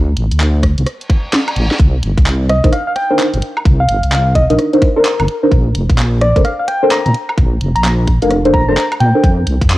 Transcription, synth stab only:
2.64 2.72 D4 medium
2.64 2.72 D#4 medium
2.64 2.72 A#4 medium
2.64 2.72 C5 medium
3.10 3.27 D4 loud
3.10 3.27 D#4 medium
3.10 3.27 A#4 medium
3.10 3.27 C5 loud
4.50 4.70 D4 medium
4.50 4.70 D#4 medium
4.50 4.70 A#4 medium
4.50 4.70 D#5 loud
4.73 4.90 D4 loud
4.73 4.90 D#4 medium
4.73 4.90 A#4 medium
4.73 4.90 C5 loud
4.97 5.05 D4 medium
4.97 5.05 D#4 medium
4.97 5.05 A#4 medium
4.97 5.05 C5 loud
5.43 5.51 D4 medium
5.43 5.51 D#4 medium
5.43 5.51 A#4 medium
5.43 5.51 C5 medium
6.36 6.44 D4 medium
6.36 6.44 A4 medium
6.36 6.44 A#4 medium
6.36 6.44 C5 medium
6.83 6.99 D4 loud
6.83 6.99 A4 loud
6.83 6.99 A#4 medium
6.83 6.99 C5 loud
8.22 8.42 D4 medium
8.22 8.42 A4 medium
8.22 8.42 A#4 medium
8.22 8.42 F5 loud
8.45 8.62 D4 medium
8.45 8.62 A4 medium
8.45 8.62 A#4 medium
8.45 8.62 C5 loud
8.69 8.77 D4 loud
8.69 8.77 A4 medium
8.69 8.77 A#4 medium
8.69 8.77 C5 loud
9.15 9.23 D4 medium
9.15 9.23 A4 medium
9.15 9.23 A#4 medium
9.15 9.23 C5 medium

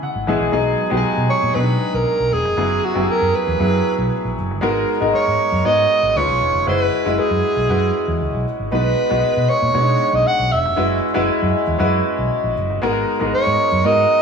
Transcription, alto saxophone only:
1.30 1.56 C#5 loud
1.55 1.96 B4 medium
1.95 2.35 A#4 medium
2.33 2.86 G#4 loud
2.85 3.12 F#4 medium
3.11 3.37 A#4 medium
3.35 4.37 B4 medium
5.14 5.67 C#5 loud
5.66 6.18 D#5 loud
6.16 6.67 C#5 loud
6.68 7.21 B4 loud
7.19 8.47 G#4 medium
8.74 9.51 B4 medium
9.49 10.16 C#5 medium
10.15 10.29 D#5 medium
10.27 10.53 F#5 loud
10.52 11.03 E5 medium
13.34 13.87 C#5 loud
13.86 14.22 D#5 loud

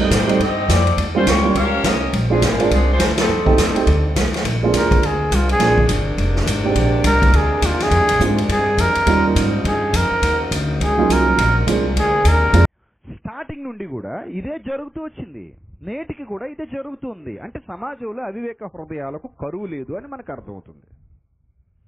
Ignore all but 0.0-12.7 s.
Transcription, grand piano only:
0.00 0.10 C4 soft
0.00 0.10 D#4 medium
0.27 0.38 G3 medium
0.27 0.38 A3 medium
0.27 0.38 C4 medium
0.27 0.39 D#4 medium
1.15 1.25 G3 medium
1.15 1.25 A#3 medium
1.15 1.26 C#4 medium
1.15 1.26 F4 medium
1.44 1.54 G3 medium
1.44 1.54 A#3 medium
1.44 1.54 C#4 medium
1.44 1.54 F4 medium
2.30 2.41 G#3 medium
2.30 2.41 C4 medium
2.30 2.41 D4 medium
2.30 2.41 F4 medium
2.59 2.70 G#3 medium
2.59 2.70 C4 medium
2.59 2.70 D4 medium
2.59 2.70 F4 medium
3.45 3.56 A3 medium
3.45 3.56 C4 medium
3.45 3.57 D#4 medium
3.45 3.57 G4 medium
3.75 3.85 A3 medium
3.75 3.86 C4 medium
3.75 3.86 D#4 medium
3.75 3.86 G4 medium
4.63 5.00 G#3 medium
4.63 5.00 A#3 medium
4.63 5.01 C4 medium
4.63 5.01 D4 medium
4.63 5.01 F4 medium
5.60 5.76 G#3 medium
5.60 5.76 A#3 soft
5.60 5.76 C4 soft
5.60 5.76 D4 soft
5.60 5.77 F4 medium
6.65 7.03 G#3 medium
6.65 7.03 A#3 medium
6.65 7.03 C4 medium
6.65 7.03 D4 soft
6.65 7.03 G4 medium
8.20 8.36 G#3 soft
8.20 8.36 A#3 soft
8.20 8.37 C4 soft
8.20 8.37 D4 soft
8.20 8.37 F4 medium
9.07 9.50 G3 medium
9.07 9.50 A#3 medium
9.07 9.50 C#4 soft
9.07 9.51 D#4 soft
9.07 9.51 F4 medium
10.98 11.36 F#3 medium
10.98 11.36 A#3 medium
10.98 11.36 C#4 medium
10.98 11.36 D#4 medium
10.98 11.36 F4 medium
11.67 11.83 G#3 medium
11.67 11.83 A#3 soft
11.67 11.83 C4 soft
11.67 11.83 D4 soft
11.67 11.83 F4 medium
12.53 12.65 G#3 medium
12.53 12.65 A#3 medium
12.53 12.65 C4 soft
12.53 12.65 D4 medium
12.53 12.65 F4 medium

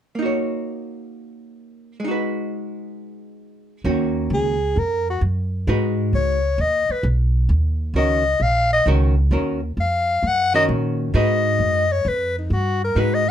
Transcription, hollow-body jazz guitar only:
0.15 1.99 A#3 soft
0.15 2.02 D#4 soft
0.22 2.04 F#4 soft
0.22 2.05 C#5 soft
2.00 3.84 G#3 soft
2.04 3.85 D#4 medium
2.04 3.85 F#4 medium
2.11 3.89 B4 soft
3.85 4.55 D#3 soft
3.85 4.55 A#3 soft
3.85 4.55 C#4 soft
3.85 4.55 F#4 medium
5.68 6.37 G#3 soft
5.68 6.38 D#4 soft
5.68 6.38 F#4 medium
5.68 6.38 B4 medium
7.96 8.23 D#3 soft
7.96 8.23 C#4 soft
7.96 8.23 F#4 medium
7.96 8.23 A#4 soft
8.87 9.14 D#3 medium
8.87 9.14 C#4 medium
8.87 9.14 F#4 medium
8.87 9.15 A#4 medium
9.32 9.59 D#3 soft
9.32 9.59 C#4 medium
9.32 9.60 F#4 soft
9.32 9.60 A#4 soft
10.54 11.11 D#3 medium
10.54 11.11 C#4 medium
10.54 11.12 F#4 medium
10.54 11.12 A#4 medium
11.14 11.84 G#3 medium
11.14 11.84 D#4 medium
11.14 11.84 F#4 medium
11.14 11.85 B4 medium
12.96 13.24 G#3 soft
12.96 13.23 D#4 soft
12.96 13.24 F#4 medium
12.96 13.24 B4 medium

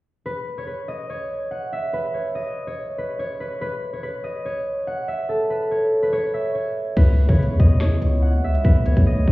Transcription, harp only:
0.26 0.66 B4 medium
0.58 1.09 C#5 medium
0.67 1.93 B4 medium
0.88 1.79 D#5 medium
1.10 2.14 C#5 medium
1.51 3.12 F#5 medium
1.73 2.41 E5 medium
1.93 2.98 B4 medium
2.14 2.67 C#5 medium
2.35 4.13 D#5 medium
2.67 3.19 C#5 medium
2.98 3.40 B4 medium
3.19 3.93 C#5 medium
3.40 3.61 B4 medium
3.61 4.03 B4 loud
3.93 4.45 C#5 medium
4.03 5.50 B4 medium
4.24 5.14 D#5 medium
4.45 5.71 C#5 medium
4.87 6.48 F#5 medium
5.08 6.33 E5 medium
5.29 7.48 A4 medium
5.50 6.02 B4 medium
5.71 6.12 C#5 medium
6.03 6.97 B4 medium
6.13 6.54 C#5 loud
6.34 7.66 E5 medium
6.55 7.29 C#5 medium
6.97 7.38 B4 loud
7.29 7.80 C#5 medium
7.38 8.64 B4 medium
7.60 8.50 D#5 medium
7.81 8.85 C#5 medium
8.22 9.31 F#5 medium
8.44 9.12 E5 medium
8.65 9.31 B4 medium
8.86 9.31 C#5 medium
9.06 9.31 D#5 medium

